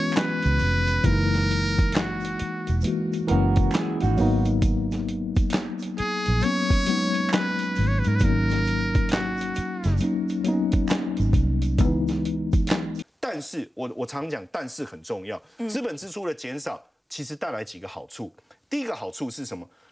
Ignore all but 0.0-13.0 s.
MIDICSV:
0, 0, Header, 1, 7, 480
1, 0, Start_track
1, 0, Tempo, 895522
1, 559, Time_signature, 4, 2, 24, 8
1, 6981, End_track
2, 0, Start_track
2, 0, Title_t, "Muted trumpet"
2, 0, Program_c, 0, 59
2, 0, Note_on_c, 0, 73, 119
2, 85, Note_off_c, 0, 73, 0
2, 89, Note_on_c, 0, 71, 104
2, 564, Note_on_c, 0, 70, 114
2, 572, Note_off_c, 0, 71, 0
2, 1048, Note_on_c, 0, 66, 83
2, 1056, Note_off_c, 0, 70, 0
2, 1523, Note_off_c, 0, 66, 0
2, 3210, Note_on_c, 0, 68, 104
2, 3451, Note_on_c, 0, 73, 123
2, 3459, Note_off_c, 0, 68, 0
2, 3925, Note_off_c, 0, 73, 0
2, 3929, Note_on_c, 0, 71, 100
2, 4222, Note_on_c, 0, 73, 86
2, 4230, Note_off_c, 0, 71, 0
2, 4284, Note_on_c, 0, 71, 80
2, 4292, Note_off_c, 0, 73, 0
2, 4330, Note_on_c, 0, 70, 82
2, 4338, Note_off_c, 0, 71, 0
2, 4371, Note_on_c, 0, 71, 88
2, 4379, Note_off_c, 0, 70, 0
2, 4416, Note_on_c, 0, 70, 109
2, 4424, Note_off_c, 0, 71, 0
2, 4887, Note_off_c, 0, 70, 0
2, 4889, Note_on_c, 0, 66, 78
2, 5343, Note_off_c, 0, 66, 0
2, 6981, End_track
3, 0, Start_track
3, 0, Title_t, "Clean electric guitar"
3, 0, Program_c, 1, 27
3, 1760, Note_on_c, 1, 70, 77
3, 1763, Note_on_c, 1, 66, 70
3, 1987, Note_off_c, 1, 70, 0
3, 1989, Note_off_c, 1, 66, 0
3, 2003, Note_on_c, 1, 68, 83
3, 2008, Note_on_c, 1, 64, 68
3, 2143, Note_off_c, 1, 68, 0
3, 2145, Note_off_c, 1, 64, 0
3, 2152, Note_on_c, 1, 66, 77
3, 2156, Note_on_c, 1, 63, 60
3, 2378, Note_off_c, 1, 66, 0
3, 2380, Note_off_c, 1, 63, 0
3, 6981, End_track
4, 0, Start_track
4, 0, Title_t, "Tine electric piano"
4, 0, Program_c, 2, 4
4, 0, Control_c, 2, 64, 127
4, 0, Note_on_c, 2, 52, 65
4, 0, Note_on_c, 2, 56, 65
4, 0, Note_on_c, 2, 59, 66
4, 0, Note_on_c, 2, 61, 76
4, 0, Note_on_c, 2, 66, 70
4, 501, Note_off_c, 2, 52, 0
4, 503, Note_off_c, 2, 56, 0
4, 507, Note_off_c, 2, 59, 0
4, 511, Note_off_c, 2, 61, 0
4, 557, Note_on_c, 2, 52, 78
4, 563, Note_on_c, 2, 56, 67
4, 566, Control_c, 2, 64, 0
4, 569, Note_off_c, 2, 66, 0
4, 571, Note_on_c, 2, 58, 71
4, 580, Note_on_c, 2, 63, 83
4, 670, Control_c, 2, 64, 127
4, 1441, Note_off_c, 2, 52, 0
4, 1444, Note_off_c, 2, 56, 0
4, 1448, Note_off_c, 2, 58, 0
4, 1452, Note_off_c, 2, 63, 0
4, 1515, Note_on_c, 2, 52, 62
4, 1522, Note_on_c, 2, 56, 59
4, 1529, Note_on_c, 2, 58, 61
4, 1539, Note_on_c, 2, 66, 68
4, 1738, Note_off_c, 2, 52, 0
4, 1741, Note_off_c, 2, 56, 0
4, 1744, Note_off_c, 2, 58, 0
4, 1750, Note_off_c, 2, 66, 0
4, 1755, Note_on_c, 2, 52, 87
4, 1764, Note_on_c, 2, 56, 72
4, 1769, Note_on_c, 2, 58, 69
4, 1778, Note_on_c, 2, 61, 90
4, 2237, Note_off_c, 2, 52, 0
4, 2237, Note_off_c, 2, 58, 0
4, 2237, Note_on_c, 2, 54, 100
4, 2241, Note_off_c, 2, 56, 0
4, 2244, Note_on_c, 2, 58, 96
4, 2246, Control_c, 2, 64, 0
4, 2249, Note_off_c, 2, 61, 0
4, 2252, Note_on_c, 2, 59, 92
4, 2258, Note_on_c, 2, 63, 109
4, 2342, Control_c, 2, 64, 127
4, 3121, Note_off_c, 2, 54, 0
4, 3124, Note_off_c, 2, 58, 0
4, 3128, Note_off_c, 2, 59, 0
4, 3131, Note_off_c, 2, 63, 0
4, 3437, Note_on_c, 2, 54, 65
4, 3444, Note_on_c, 2, 58, 60
4, 3453, Note_on_c, 2, 59, 55
4, 3460, Note_on_c, 2, 61, 74
4, 3659, Note_off_c, 2, 54, 0
4, 3662, Note_off_c, 2, 58, 0
4, 3667, Note_off_c, 2, 59, 0
4, 3670, Note_off_c, 2, 61, 0
4, 3680, Note_on_c, 2, 54, 70
4, 3686, Note_on_c, 2, 56, 66
4, 3695, Note_on_c, 2, 59, 63
4, 3702, Note_on_c, 2, 63, 70
4, 4342, Note_off_c, 2, 54, 0
4, 4344, Note_off_c, 2, 56, 0
4, 4349, Note_off_c, 2, 59, 0
4, 4352, Note_off_c, 2, 63, 0
4, 4400, Note_on_c, 2, 54, 69
4, 4405, Note_on_c, 2, 58, 66
4, 4406, Control_c, 2, 64, 0
4, 4414, Note_on_c, 2, 59, 51
4, 4420, Note_on_c, 2, 63, 78
4, 4448, Note_on_c, 2, 61, 63
4, 4449, Note_off_c, 2, 59, 0
4, 4504, Control_c, 2, 64, 127
4, 5282, Note_off_c, 2, 54, 0
4, 5285, Note_off_c, 2, 58, 0
4, 5292, Note_off_c, 2, 63, 0
4, 5306, Note_off_c, 2, 61, 0
4, 5359, Note_on_c, 2, 54, 61
4, 5366, Note_on_c, 2, 58, 60
4, 5374, Note_on_c, 2, 61, 62
4, 5380, Note_on_c, 2, 63, 69
4, 5579, Note_off_c, 2, 54, 0
4, 5583, Note_off_c, 2, 58, 0
4, 5587, Note_off_c, 2, 61, 0
4, 5590, Note_off_c, 2, 63, 0
4, 5596, Note_on_c, 2, 54, 74
4, 5604, Note_on_c, 2, 58, 64
4, 5610, Note_on_c, 2, 59, 58
4, 5618, Note_on_c, 2, 63, 91
4, 5645, Note_on_c, 2, 61, 72
4, 5648, Note_off_c, 2, 59, 0
4, 6259, Note_off_c, 2, 54, 0
4, 6263, Note_off_c, 2, 58, 0
4, 6271, Note_off_c, 2, 63, 0
4, 6284, Note_off_c, 2, 61, 0
4, 6316, Note_on_c, 2, 51, 67
4, 6325, Note_on_c, 2, 56, 81
4, 6326, Control_c, 2, 64, 0
4, 6331, Note_on_c, 2, 59, 76
4, 6339, Note_on_c, 2, 63, 86
4, 6352, Note_on_c, 2, 52, 89
4, 6361, Note_off_c, 2, 51, 0
4, 6434, Control_c, 2, 64, 127
4, 6981, Note_off_c, 2, 52, 0
4, 6981, Note_off_c, 2, 56, 0
4, 6981, Note_off_c, 2, 59, 0
4, 6981, Note_off_c, 2, 63, 0
4, 6981, End_track
5, 0, Start_track
5, 0, Title_t, "Fingered electric bass"
5, 0, Program_c, 3, 33
5, 244, Note_on_c, 3, 37, 97
5, 313, Note_off_c, 3, 37, 0
5, 331, Note_on_c, 3, 29, 82
5, 526, Note_off_c, 3, 29, 0
5, 565, Note_on_c, 3, 30, 105
5, 1260, Note_off_c, 3, 30, 0
5, 1443, Note_on_c, 3, 28, 90
5, 1512, Note_off_c, 3, 28, 0
5, 1774, Note_on_c, 3, 30, 94
5, 1968, Note_off_c, 3, 30, 0
5, 2161, Note_on_c, 3, 32, 92
5, 2231, Note_off_c, 3, 32, 0
5, 2252, Note_on_c, 3, 32, 100
5, 3047, Note_off_c, 3, 32, 0
5, 3367, Note_on_c, 3, 34, 93
5, 3435, Note_off_c, 3, 34, 0
5, 4174, Note_on_c, 3, 32, 82
5, 4292, Note_off_c, 3, 32, 0
5, 4324, Note_on_c, 3, 44, 88
5, 4406, Note_on_c, 3, 32, 99
5, 4414, Note_off_c, 3, 44, 0
5, 5101, Note_off_c, 3, 32, 0
5, 5282, Note_on_c, 3, 30, 83
5, 5351, Note_off_c, 3, 30, 0
5, 6001, Note_on_c, 3, 32, 85
5, 6071, Note_off_c, 3, 32, 0
5, 6081, Note_on_c, 3, 36, 90
5, 6325, Note_off_c, 3, 36, 0
5, 6325, Note_on_c, 3, 37, 93
5, 6981, Note_off_c, 3, 37, 0
5, 6981, End_track
6, 0, Start_track
6, 0, Title_t, "Muted fingered electric bass strokes"
6, 1294, Note_on_c, 9, 29, 48
6, 1347, Note_off_c, 9, 29, 0
6, 3215, Note_on_c, 9, 29, 45
6, 3269, Note_off_c, 9, 29, 0
6, 5135, Note_on_c, 9, 29, 44
6, 5188, Note_off_c, 9, 29, 0
6, 6981, End_track
7, 0, Start_track
7, 0, Title_t, "Drums"
7, 65, Note_on_c, 9, 26, 59
7, 65, Note_on_c, 9, 82, 64
7, 88, Note_on_c, 9, 42, 92
7, 91, Note_on_c, 9, 39, 81
7, 92, Note_on_c, 9, 38, 109
7, 119, Note_off_c, 9, 26, 0
7, 119, Note_off_c, 9, 82, 0
7, 142, Note_off_c, 9, 42, 0
7, 144, Note_off_c, 9, 39, 0
7, 145, Note_off_c, 9, 38, 0
7, 228, Note_on_c, 9, 42, 43
7, 238, Note_on_c, 9, 82, 45
7, 281, Note_off_c, 9, 42, 0
7, 291, Note_off_c, 9, 82, 0
7, 315, Note_on_c, 9, 82, 47
7, 320, Note_on_c, 9, 46, 38
7, 369, Note_off_c, 9, 82, 0
7, 374, Note_off_c, 9, 46, 0
7, 467, Note_on_c, 9, 82, 48
7, 469, Note_on_c, 9, 42, 48
7, 521, Note_off_c, 9, 82, 0
7, 523, Note_off_c, 9, 42, 0
7, 554, Note_on_c, 9, 82, 82
7, 557, Note_on_c, 9, 36, 106
7, 558, Note_on_c, 9, 42, 90
7, 608, Note_off_c, 9, 82, 0
7, 611, Note_off_c, 9, 36, 0
7, 612, Note_off_c, 9, 42, 0
7, 718, Note_on_c, 9, 82, 45
7, 720, Note_on_c, 9, 42, 43
7, 724, Note_on_c, 9, 38, 31
7, 772, Note_off_c, 9, 82, 0
7, 774, Note_off_c, 9, 42, 0
7, 778, Note_off_c, 9, 38, 0
7, 810, Note_on_c, 9, 42, 59
7, 863, Note_off_c, 9, 42, 0
7, 956, Note_on_c, 9, 82, 50
7, 957, Note_on_c, 9, 36, 83
7, 959, Note_on_c, 9, 42, 41
7, 1010, Note_off_c, 9, 82, 0
7, 1011, Note_off_c, 9, 36, 0
7, 1013, Note_off_c, 9, 42, 0
7, 1031, Note_on_c, 9, 42, 84
7, 1043, Note_on_c, 9, 26, 53
7, 1043, Note_on_c, 9, 82, 51
7, 1052, Note_on_c, 9, 39, 95
7, 1053, Note_on_c, 9, 38, 110
7, 1085, Note_off_c, 9, 42, 0
7, 1097, Note_off_c, 9, 26, 0
7, 1097, Note_off_c, 9, 82, 0
7, 1105, Note_off_c, 9, 39, 0
7, 1107, Note_off_c, 9, 38, 0
7, 1181, Note_on_c, 9, 82, 43
7, 1205, Note_on_c, 9, 42, 54
7, 1235, Note_off_c, 9, 82, 0
7, 1258, Note_off_c, 9, 42, 0
7, 1283, Note_on_c, 9, 42, 73
7, 1337, Note_off_c, 9, 42, 0
7, 1432, Note_on_c, 9, 42, 45
7, 1434, Note_on_c, 9, 82, 47
7, 1485, Note_off_c, 9, 42, 0
7, 1488, Note_off_c, 9, 82, 0
7, 1506, Note_on_c, 9, 82, 73
7, 1524, Note_on_c, 9, 42, 70
7, 1560, Note_off_c, 9, 82, 0
7, 1578, Note_off_c, 9, 42, 0
7, 1676, Note_on_c, 9, 82, 43
7, 1680, Note_on_c, 9, 42, 40
7, 1730, Note_off_c, 9, 82, 0
7, 1734, Note_off_c, 9, 42, 0
7, 1760, Note_on_c, 9, 42, 73
7, 1814, Note_off_c, 9, 42, 0
7, 1908, Note_on_c, 9, 42, 48
7, 1910, Note_on_c, 9, 82, 42
7, 1914, Note_on_c, 9, 36, 84
7, 1961, Note_off_c, 9, 42, 0
7, 1963, Note_off_c, 9, 82, 0
7, 1967, Note_off_c, 9, 36, 0
7, 1988, Note_on_c, 9, 26, 58
7, 1988, Note_on_c, 9, 82, 60
7, 2007, Note_on_c, 9, 42, 93
7, 2009, Note_on_c, 9, 39, 84
7, 2010, Note_on_c, 9, 38, 107
7, 2042, Note_off_c, 9, 26, 0
7, 2042, Note_off_c, 9, 82, 0
7, 2060, Note_off_c, 9, 42, 0
7, 2063, Note_off_c, 9, 39, 0
7, 2064, Note_off_c, 9, 38, 0
7, 2147, Note_on_c, 9, 42, 45
7, 2160, Note_on_c, 9, 82, 51
7, 2200, Note_off_c, 9, 42, 0
7, 2213, Note_off_c, 9, 82, 0
7, 2237, Note_on_c, 9, 82, 47
7, 2239, Note_on_c, 9, 46, 43
7, 2290, Note_off_c, 9, 82, 0
7, 2292, Note_off_c, 9, 46, 0
7, 2386, Note_on_c, 9, 82, 48
7, 2388, Note_on_c, 9, 42, 51
7, 2440, Note_off_c, 9, 82, 0
7, 2441, Note_off_c, 9, 42, 0
7, 2477, Note_on_c, 9, 36, 108
7, 2477, Note_on_c, 9, 42, 89
7, 2477, Note_on_c, 9, 82, 71
7, 2530, Note_off_c, 9, 36, 0
7, 2530, Note_off_c, 9, 82, 0
7, 2531, Note_off_c, 9, 42, 0
7, 2634, Note_on_c, 9, 82, 45
7, 2638, Note_on_c, 9, 42, 40
7, 2642, Note_on_c, 9, 38, 32
7, 2688, Note_off_c, 9, 82, 0
7, 2691, Note_off_c, 9, 42, 0
7, 2696, Note_off_c, 9, 38, 0
7, 2726, Note_on_c, 9, 42, 60
7, 2779, Note_off_c, 9, 42, 0
7, 2873, Note_on_c, 9, 82, 53
7, 2875, Note_on_c, 9, 42, 41
7, 2876, Note_on_c, 9, 36, 79
7, 2927, Note_off_c, 9, 82, 0
7, 2929, Note_off_c, 9, 42, 0
7, 2930, Note_off_c, 9, 36, 0
7, 2948, Note_on_c, 9, 42, 87
7, 2963, Note_on_c, 9, 26, 49
7, 2963, Note_on_c, 9, 82, 55
7, 2969, Note_on_c, 9, 39, 86
7, 2971, Note_on_c, 9, 38, 109
7, 3002, Note_off_c, 9, 42, 0
7, 3016, Note_off_c, 9, 26, 0
7, 3016, Note_off_c, 9, 82, 0
7, 3023, Note_off_c, 9, 39, 0
7, 3024, Note_off_c, 9, 38, 0
7, 3103, Note_on_c, 9, 82, 46
7, 3122, Note_on_c, 9, 42, 51
7, 3157, Note_off_c, 9, 82, 0
7, 3176, Note_off_c, 9, 42, 0
7, 3205, Note_on_c, 9, 42, 65
7, 3259, Note_off_c, 9, 42, 0
7, 3354, Note_on_c, 9, 42, 45
7, 3355, Note_on_c, 9, 82, 45
7, 3408, Note_off_c, 9, 42, 0
7, 3408, Note_off_c, 9, 82, 0
7, 3432, Note_on_c, 9, 82, 70
7, 3445, Note_on_c, 9, 42, 70
7, 3486, Note_off_c, 9, 82, 0
7, 3498, Note_off_c, 9, 42, 0
7, 3593, Note_on_c, 9, 36, 82
7, 3598, Note_on_c, 9, 82, 41
7, 3599, Note_on_c, 9, 42, 48
7, 3647, Note_off_c, 9, 36, 0
7, 3652, Note_off_c, 9, 82, 0
7, 3653, Note_off_c, 9, 42, 0
7, 3679, Note_on_c, 9, 42, 69
7, 3733, Note_off_c, 9, 42, 0
7, 3827, Note_on_c, 9, 82, 48
7, 3828, Note_on_c, 9, 42, 44
7, 3881, Note_off_c, 9, 82, 0
7, 3882, Note_off_c, 9, 42, 0
7, 3907, Note_on_c, 9, 26, 63
7, 3907, Note_on_c, 9, 82, 59
7, 3930, Note_on_c, 9, 42, 100
7, 3932, Note_on_c, 9, 39, 94
7, 3934, Note_on_c, 9, 38, 110
7, 3960, Note_off_c, 9, 26, 0
7, 3960, Note_off_c, 9, 82, 0
7, 3983, Note_off_c, 9, 42, 0
7, 3986, Note_off_c, 9, 39, 0
7, 3987, Note_off_c, 9, 38, 0
7, 4068, Note_on_c, 9, 42, 45
7, 4080, Note_on_c, 9, 82, 46
7, 4121, Note_off_c, 9, 42, 0
7, 4134, Note_off_c, 9, 82, 0
7, 4155, Note_on_c, 9, 82, 49
7, 4162, Note_on_c, 9, 46, 45
7, 4209, Note_off_c, 9, 82, 0
7, 4215, Note_off_c, 9, 46, 0
7, 4308, Note_on_c, 9, 82, 49
7, 4313, Note_on_c, 9, 42, 48
7, 4361, Note_off_c, 9, 82, 0
7, 4366, Note_off_c, 9, 42, 0
7, 4391, Note_on_c, 9, 82, 78
7, 4398, Note_on_c, 9, 36, 98
7, 4401, Note_on_c, 9, 42, 91
7, 4445, Note_off_c, 9, 82, 0
7, 4452, Note_off_c, 9, 36, 0
7, 4455, Note_off_c, 9, 42, 0
7, 4552, Note_on_c, 9, 82, 43
7, 4564, Note_on_c, 9, 42, 45
7, 4568, Note_on_c, 9, 38, 29
7, 4606, Note_off_c, 9, 82, 0
7, 4618, Note_off_c, 9, 42, 0
7, 4622, Note_off_c, 9, 38, 0
7, 4633, Note_on_c, 9, 82, 52
7, 4649, Note_on_c, 9, 42, 59
7, 4686, Note_off_c, 9, 82, 0
7, 4703, Note_off_c, 9, 42, 0
7, 4793, Note_on_c, 9, 82, 48
7, 4797, Note_on_c, 9, 36, 88
7, 4798, Note_on_c, 9, 42, 41
7, 4847, Note_off_c, 9, 82, 0
7, 4851, Note_off_c, 9, 36, 0
7, 4852, Note_off_c, 9, 42, 0
7, 4872, Note_on_c, 9, 42, 78
7, 4886, Note_on_c, 9, 26, 57
7, 4886, Note_on_c, 9, 82, 53
7, 4893, Note_on_c, 9, 39, 91
7, 4894, Note_on_c, 9, 38, 105
7, 4926, Note_off_c, 9, 42, 0
7, 4939, Note_off_c, 9, 26, 0
7, 4939, Note_off_c, 9, 82, 0
7, 4946, Note_off_c, 9, 39, 0
7, 4948, Note_off_c, 9, 38, 0
7, 5024, Note_on_c, 9, 82, 44
7, 5045, Note_on_c, 9, 42, 51
7, 5077, Note_off_c, 9, 82, 0
7, 5098, Note_off_c, 9, 42, 0
7, 5119, Note_on_c, 9, 82, 52
7, 5125, Note_on_c, 9, 42, 74
7, 5173, Note_off_c, 9, 82, 0
7, 5178, Note_off_c, 9, 42, 0
7, 5273, Note_on_c, 9, 42, 45
7, 5273, Note_on_c, 9, 82, 47
7, 5284, Note_on_c, 9, 38, 35
7, 5326, Note_off_c, 9, 82, 0
7, 5327, Note_off_c, 9, 42, 0
7, 5338, Note_off_c, 9, 38, 0
7, 5346, Note_on_c, 9, 82, 71
7, 5363, Note_on_c, 9, 42, 67
7, 5400, Note_off_c, 9, 82, 0
7, 5417, Note_off_c, 9, 42, 0
7, 5514, Note_on_c, 9, 82, 42
7, 5520, Note_on_c, 9, 42, 38
7, 5567, Note_off_c, 9, 82, 0
7, 5574, Note_off_c, 9, 42, 0
7, 5599, Note_on_c, 9, 42, 68
7, 5604, Note_on_c, 9, 82, 40
7, 5652, Note_off_c, 9, 42, 0
7, 5657, Note_off_c, 9, 82, 0
7, 5745, Note_on_c, 9, 42, 49
7, 5746, Note_on_c, 9, 82, 44
7, 5753, Note_on_c, 9, 36, 72
7, 5799, Note_off_c, 9, 42, 0
7, 5800, Note_off_c, 9, 82, 0
7, 5807, Note_off_c, 9, 36, 0
7, 5830, Note_on_c, 9, 26, 64
7, 5830, Note_on_c, 9, 82, 59
7, 5845, Note_on_c, 9, 42, 91
7, 5848, Note_on_c, 9, 39, 84
7, 5849, Note_on_c, 9, 38, 113
7, 5884, Note_off_c, 9, 26, 0
7, 5884, Note_off_c, 9, 82, 0
7, 5899, Note_off_c, 9, 42, 0
7, 5901, Note_off_c, 9, 39, 0
7, 5902, Note_off_c, 9, 38, 0
7, 5986, Note_on_c, 9, 42, 44
7, 6003, Note_on_c, 9, 82, 47
7, 6040, Note_off_c, 9, 42, 0
7, 6056, Note_off_c, 9, 82, 0
7, 6074, Note_on_c, 9, 36, 81
7, 6079, Note_on_c, 9, 42, 60
7, 6081, Note_on_c, 9, 82, 48
7, 6127, Note_off_c, 9, 36, 0
7, 6132, Note_off_c, 9, 42, 0
7, 6135, Note_off_c, 9, 82, 0
7, 6227, Note_on_c, 9, 42, 50
7, 6231, Note_on_c, 9, 82, 44
7, 6281, Note_off_c, 9, 42, 0
7, 6285, Note_off_c, 9, 82, 0
7, 6316, Note_on_c, 9, 42, 85
7, 6317, Note_on_c, 9, 36, 110
7, 6319, Note_on_c, 9, 82, 74
7, 6370, Note_off_c, 9, 36, 0
7, 6370, Note_off_c, 9, 42, 0
7, 6372, Note_off_c, 9, 82, 0
7, 6474, Note_on_c, 9, 82, 40
7, 6479, Note_on_c, 9, 42, 45
7, 6483, Note_on_c, 9, 38, 31
7, 6527, Note_off_c, 9, 82, 0
7, 6532, Note_off_c, 9, 42, 0
7, 6536, Note_off_c, 9, 38, 0
7, 6568, Note_on_c, 9, 42, 54
7, 6621, Note_off_c, 9, 42, 0
7, 6713, Note_on_c, 9, 82, 51
7, 6717, Note_on_c, 9, 36, 79
7, 6717, Note_on_c, 9, 42, 44
7, 6766, Note_off_c, 9, 82, 0
7, 6770, Note_off_c, 9, 36, 0
7, 6770, Note_off_c, 9, 42, 0
7, 6792, Note_on_c, 9, 42, 80
7, 6801, Note_on_c, 9, 26, 57
7, 6801, Note_on_c, 9, 82, 58
7, 6813, Note_on_c, 9, 39, 92
7, 6814, Note_on_c, 9, 38, 112
7, 6846, Note_off_c, 9, 42, 0
7, 6854, Note_off_c, 9, 26, 0
7, 6854, Note_off_c, 9, 82, 0
7, 6866, Note_off_c, 9, 39, 0
7, 6868, Note_off_c, 9, 38, 0
7, 6941, Note_on_c, 9, 82, 44
7, 6963, Note_on_c, 9, 42, 52
7, 6981, Note_off_c, 9, 42, 0
7, 6981, Note_off_c, 9, 82, 0
7, 6981, End_track
0, 0, End_of_file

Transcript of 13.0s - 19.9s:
但是我我常讲，但是很重要，资本支出的减少其实带来几个好处。第一个好处是什么？